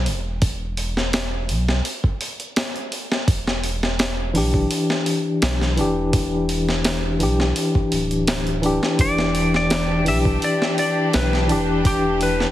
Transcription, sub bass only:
0.07 E1
1.49 B1
3.28 E1
4.35 B1
5.42 B1
5.78 E1
7.20 B1
7.92 D1
8.99 E1
10.06 B1
11.14 B1
11.50 E1

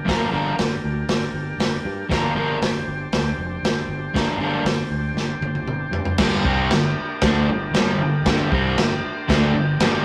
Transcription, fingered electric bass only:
0.08 G1
0.34 G1
0.60 G1
0.84 D2
1.08 G1
1.34 G1
1.58 G1
1.85 G2
2.10 G1
2.35 G1
2.61 G1
2.88 G1
3.13 D2
3.38 F1
3.63 G1
3.88 G1
4.15 G1
4.38 G1
4.65 G1
4.90 D2
5.14 G1
5.41 G1
5.66 G1
5.91 G2
6.18 G1
6.45 C2
6.72 G1
7.22 D2
7.47 G1
7.74 G1
7.99 G1
8.25 G1
8.51 C2
8.76 G1
9.29 D2
9.53 G1
9.80 G1

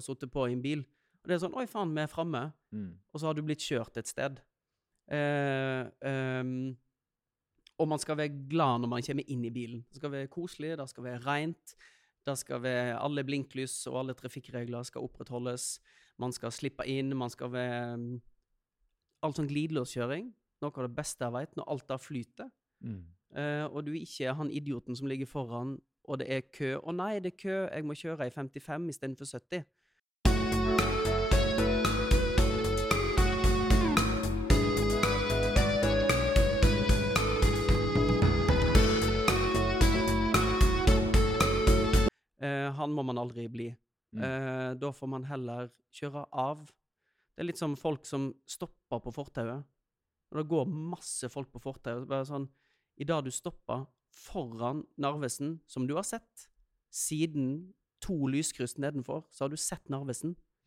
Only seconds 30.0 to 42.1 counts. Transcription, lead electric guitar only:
30.27 F#4
30.79 A4
31.33 C#5
31.59 B4
32.38 A4
32.92 G#4
33.18 F#4
34.50 G#4
35.03 B4
35.57 D5
35.83 C#5
36.63 B4
37.16 A4
37.43 G#4
38.23 G#4
38.49 B4
38.76 A4
39.29 F#4
39.82 E4
40.35 F#4
40.88 A4
41.14 A4

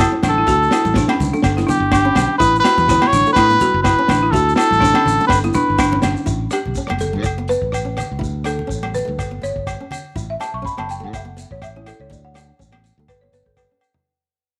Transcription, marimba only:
0.00 E4
0.25 D4
0.38 E4
0.48 F#4
0.73 E4
0.97 D4
1.10 C#4
1.33 D4
1.57 E4
1.67 D4
1.92 D4
2.05 C#4
2.40 E4
2.64 F#4
2.89 E4
3.13 D4
3.38 E4
3.62 F#4
3.85 E4
4.10 D4
4.22 E4
4.33 F#4
4.58 E4
4.80 D4
4.95 C#4
5.19 D4
5.44 E4
5.55 D4
5.80 D4
5.92 C#4
6.53 G4
7.01 A4
7.49 B4
8.46 A4
8.95 B4
9.43 C#5
10.30 E5
10.40 A5
10.54 C#6
10.65 B5
10.79 A5
10.91 G5
11.04 F#5
11.15 E5
11.52 C#5
11.63 E5
11.76 E4
11.87 A4
12.01 C#5
12.11 D5
12.25 F#5
13.09 B4
13.21 C#5
13.34 B4
13.46 A4
13.58 B4

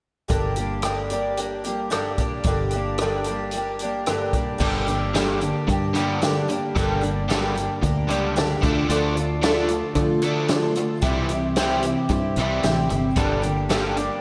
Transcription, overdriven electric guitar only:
4.61 G2 D3 G3
4.87 G2 D3
5.14 G2 D3 G3
5.41 G2 D3
5.68 G2 D3
5.94 G2 D3 G3
6.21 G2 D3
6.49 G2 D3
6.75 G2 D3 G3
7.02 G2 D3
7.28 G2 D3 G3
7.55 G2 D3
7.82 G2 D3
8.07 G2 D3 G3
8.36 G2 D3
8.62 D3 A3 D4
8.89 D3 A3 D4
9.15 D3 A3
9.42 D3 A3 D4
9.69 D3 A3
9.96 D3 A3
10.23 D3 A3 D4
10.50 D3 A3
10.77 D3 A3
11.03 C3 E3 G3
11.31 C3 E3
11.57 C3 E3 G3
11.83 C3 E3
12.10 C3 E3
12.38 C3 E3 G3
12.64 C3 E3
12.90 C3 E3
13.16 G2 D3 G3
13.44 G2 D3
13.70 G2 D3 G3
13.96 G2 D3

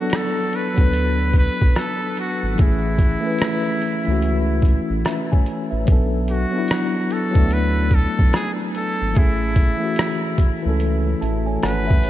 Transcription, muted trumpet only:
Already playing: F#4
0.15 A4
0.56 B4
1.38 B4
1.78 A4
2.20 F#4
2.61 E4
6.30 F#4
7.13 A4
7.53 B4
7.95 A4
8.35 G#4
8.77 A4
9.19 E4
11.66 B4

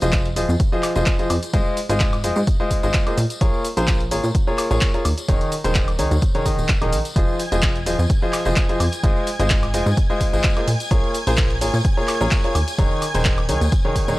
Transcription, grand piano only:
0.02 F3 F4 G#4 C5 D#5
0.36 F3 F4 G#4 C5 D#5
0.72 F3 F4 G#4 C5 D#5
0.96 F3 F4 G#4 C5 D#5
1.19 F3 F4 G#4 C5 D#5
1.53 G#3 F4 G#4 C5 D#5
1.89 G#3 F4 G#4 C5 D#5
2.24 G#3 F4 G#4 C5 D#5
2.60 G#3 F4 G#4 C5 D#5
2.83 G#3 F4 G#4 C5 D#5
3.07 A#3 F4 G#4 C5 D#5
3.41 A#3 F4 G#4 A#4 C#5
3.77 A#3 F4 G#4 A#4 C5
4.11 A#3 F4 G#4 A#4 C#5
4.47 A#3 F4 G#4 A#4 C#5
4.71 A#3 F4 G#4 A#4 C#5
4.94 F4 G#4 A#4 C#5
5.28 D#3 D#4 G#4 A#4 C#5
5.64 D#3 D#4 G#4 A#4 C5
5.99 D#3 D#4 G#4 A#4 C#5
6.35 D#3 D#4 G#4 A#4 C#5
6.46 D#3 D#4 G#4 A#4 D#5
6.82 D#3 D#4 G#4 A#4 D#5
7.16 F3 F4 G#4 C5 D#5
7.52 F3 F4 G#4 C5 D#5
7.86 F3 F4 G#4 C5 D#5
8.22 F3 F4 G#4 C5 D#5
8.46 F3 F4 G#4 C5 D#5
8.69 F3 F4 G#4 C5 D#5
9.03 G#3 F4 G#4 C5 D#5
9.39 G#3 F4 G#4 C5 D#5
9.74 G#3 F4 G#4 C5 D#5
10.10 G#3 F4 G#4 C5 D#5
10.33 G#3 F4 G#4 C5 D#5
10.57 A#3 F4 G#4 C5 D#5
10.91 A#3 F4 G#4 A#4 C#5
11.27 A#3 F4 G#4 A#4 C5
11.61 A#3 F4 G#4 A#4 C#5
11.97 A#3 F4 G#4 A#4 C#5
12.21 A#3 F4 G#4 A#4 C#5
12.44 F4 G#4 A#4 C#5
12.78 D#3 D#4 G#4 A#4 C#5
13.14 D#3 D#4 G#4 A#4 C5
13.49 D#3 D#4 G#4 A#4 C#5
13.85 D#3 D#4 G#4 A#4 C#5
14.08 D#3 D#4 G#4 A#4 C#5

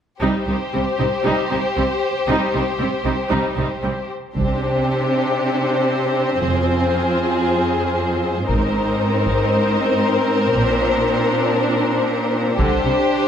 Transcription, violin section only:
0.22 G4 C5
4.37 G4 C5
6.43 G#4
8.49 A#4 C5
12.59 G4 C5

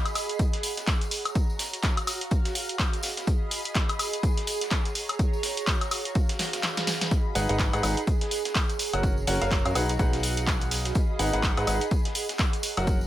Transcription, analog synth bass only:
7.36 G#1
7.50 G#1
7.74 G#2
7.83 G#1
8.93 F#1
9.27 F#1
9.41 F#1
9.65 F#2
9.75 B1
9.99 B1
11.19 G#1
11.33 G#1
11.57 G#2
11.67 G#1
12.77 F#1

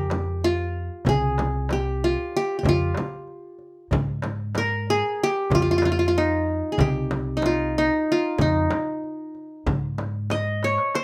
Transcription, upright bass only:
Already playing: F2
1.06 C2
2.64 F2
3.91 G#2
5.51 F2
6.78 C2
8.39 F2
9.67 G#2

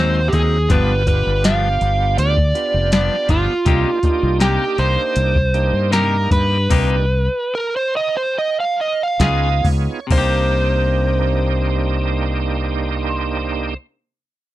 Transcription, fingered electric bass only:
Already playing: D#2
0.33 D#2
0.70 G1
1.27 G1
1.81 G1
2.18 D2
2.74 F1
3.29 G1
3.66 C2
4.03 muted fingered electric bass stroke
4.23 C2
4.78 C2
5.16 C2
5.73 G2
6.31 G2
6.70 C2
9.20 C#2
9.64 C#2
10.10 C2

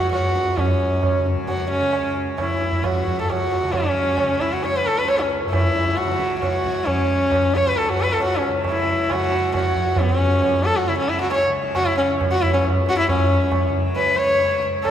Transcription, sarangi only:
Already playing: F#4
0.13 F#4
0.58 C#4
1.49 F#4
1.71 C#4
2.39 E4
2.84 F#4
3.21 A4
3.30 F#4
3.73 C#4
4.41 E4
4.53 F#4
4.64 C#5
4.76 B4
4.86 A4
4.98 B4
5.09 C#5
5.19 C#4
5.50 E4
5.97 F#4
6.40 F#4
6.86 C#4
7.55 C#5
7.67 B4
7.77 A4
7.85 F#4 A4
8.02 B4
8.13 A4
8.24 F#4
8.37 C#4
8.71 E4
9.12 F#4
9.56 F#4
9.99 B3
10.18 C#4
10.64 A4
10.76 F#4
10.88 E4
10.98 C#4
11.09 E4
11.21 F#4
11.32 C#5
11.76 F#4
11.86 E4
11.97 C#4
12.31 F#4
12.41 E4
12.53 C#4
12.89 F#4
12.99 E4
13.09 C#4
13.96 B4
14.18 C#5
14.83 A4

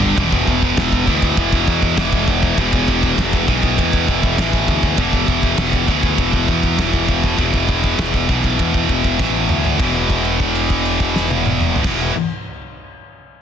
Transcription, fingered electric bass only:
Already playing: G1
0.17 E1
0.48 E1
0.77 E1
1.07 D2
1.37 E1
1.67 E2
1.97 E1
2.57 E1
3.17 E1
3.48 B1
3.78 E2
4.08 E1
4.39 A1
4.68 D2
4.98 E1
5.28 E1
5.58 E1
5.88 D2
6.18 E1
6.48 E2
6.79 E1
7.39 E1
7.99 E1
8.29 B1
8.59 E2
8.89 E1
9.19 A1
9.49 D2
9.79 E1
11.84 E1

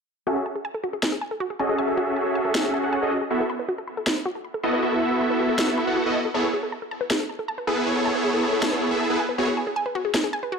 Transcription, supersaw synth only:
0.27 C#4 F#4 G#4 A4 E5
1.60 C#4 F#4 G#4 A4 D#5
1.79 C#4 F#4 G#4 A4 E5
2.83 C#4 F#4 G#4 A4 F#5
3.02 C#4 F#4 G#4 A4 D#5
3.31 B3 E4 F#4 A4 E5
4.63 B3 E4 F#4 A4 D#5
4.82 B3 E4 F#4 A4 E5
5.87 B3 E4 F#4 A4 F#5
6.06 B3 E4 F#4 A4 D#5
6.34 B3 E4 G#4 A4 C#5
7.67 B3 E4 G#4 A4 B4
7.86 B3 E4 G#4 A4 C#5
8.91 B3 E4 G#4 A4 E5
9.10 B3 E4 G#4 A4 B4
9.38 B3 E4 F#4 G#4 C#5

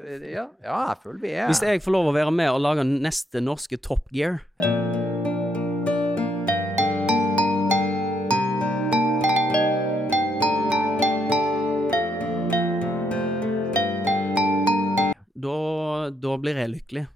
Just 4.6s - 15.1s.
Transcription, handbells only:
4.62 D5
6.48 F5
6.78 G5
7.09 A5
7.38 A#5
7.71 G5
8.31 A#5
8.93 A5
9.24 G5
9.29 A5
9.36 G5
9.54 D#5
10.13 G5
10.42 A#5
10.72 A5
11.02 G5
11.32 A5
11.93 F5
12.53 F5
13.76 F5
14.07 G5
14.37 A5
14.67 A#5
14.98 G5

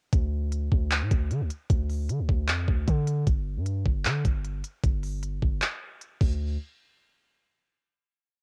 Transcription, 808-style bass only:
0.13 D2
0.72 D2
1.02 A2
1.11 D2
1.31 D3
1.41 D2
1.70 D2
2.09 D3
2.19 D2
2.29 D2
2.48 F2
2.68 D2
2.88 D3
3.27 G1
3.57 G2
3.86 G1
4.05 D3
4.25 G1
4.84 G1
5.42 G1
6.21 D2

